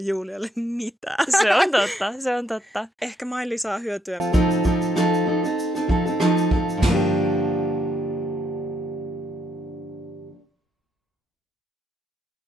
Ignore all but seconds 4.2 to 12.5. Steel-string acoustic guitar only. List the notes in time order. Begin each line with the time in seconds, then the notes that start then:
Already playing: F3 C4 F4 A4
4.33 F3 C4 D#4 A4
4.64 F3 C4 D#4 A4
4.95 F3 C4 D#4 A4
5.26 F3 C4 D#4 A4
5.44 C4 D#4 A4
5.75 C4 D#4 A4
5.88 F3 C4 D#4 A4
6.05 C4 D#4 A4
6.20 F3 C4 D#4 A4
6.50 F3 C4 D#4 A4
6.77 G2
6.82 D3 F3
6.88 A#3 D4
6.94 G4